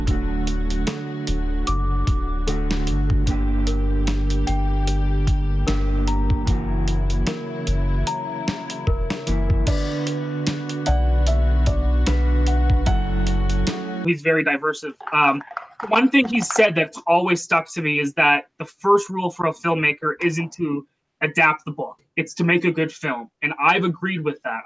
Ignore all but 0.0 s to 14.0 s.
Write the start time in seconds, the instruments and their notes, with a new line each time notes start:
Already playing: sub bass D1, string section D3 F#3 A3 F#4, celesta A4 F#5 A5
0.06 clean electric guitar D3 A3, kick, closed hi-hat
0.11 clean electric guitar F#4
0.47 closed hi-hat
0.70 closed hi-hat
0.87 celesta A4, snare, closed hi-hat
1.27 sub bass D1, closed hi-hat
1.67 sub bass F#1, celesta D6, closed hi-hat
2.07 sub bass D1, kick, closed hi-hat
2.47 clean electric guitar D3 A3 F#4, celesta A4, closed hi-hat
2.71 snare
2.87 sub bass G1, closed hi-hat
3.10 kick
3.26 clean electric guitar D3 A#3, string section G3 A#3 G4, kick, closed hi-hat
3.31 clean electric guitar G4
3.67 celesta A#4, closed hi-hat
4.07 snare, closed hi-hat
4.30 closed hi-hat
4.47 sub bass G1, celesta G5, closed hi-hat
4.87 closed hi-hat
5.27 kick, closed hi-hat
5.67 sub bass G1, clean electric guitar D3 A#3 G4, celesta A#4, snare, closed hi-hat
6.07 celesta A#5, closed hi-hat
6.30 kick
6.45 sub bass F#1, string section C#3 F#3 E4, clean electric guitar E3 A#3, kick, closed hi-hat
6.50 clean electric guitar F#4
6.88 closed hi-hat
7.10 closed hi-hat
7.27 celesta A#4, snare, closed hi-hat
7.67 sub bass F#1, closed hi-hat
8.07 celesta A#5, closed hi-hat
8.48 snare
8.70 closed hi-hat
8.87 sub bass E1, celesta A#4, kick
9.10 snare
9.26 sub bass F#1, clean electric guitar E3 A#3 E4, closed hi-hat
9.50 kick
9.65 clean electric guitar D3, string section D3 B3 F#4, felt piano D5, kick, closed hi-hat, crash
9.70 clean electric guitar B4
10.07 celesta B4, closed hi-hat
10.47 snare, closed hi-hat
10.69 closed hi-hat
10.86 sub bass B1, celesta D5, felt piano F#5, closed hi-hat
11.27 felt piano E5, closed hi-hat
11.66 felt piano D5, kick, closed hi-hat
12.07 sub bass B1, clean electric guitar D3 B4, celesta B4, snare, closed hi-hat
12.47 celesta F#5, closed hi-hat
12.70 kick
12.86 sub bass F#1, clean electric guitar F#3 E4, string section A3 C#4, felt piano F#5, kick, closed hi-hat
12.90 clean electric guitar A4
13.27 closed hi-hat
13.50 closed hi-hat
13.67 celesta A4, snare, closed hi-hat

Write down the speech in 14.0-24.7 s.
he's very diverse. Um, one thing he's said that's always stuck to me is that the first rule for a filmmaker isn't to adapt the book; it's to make a good film. And I've agreed with that.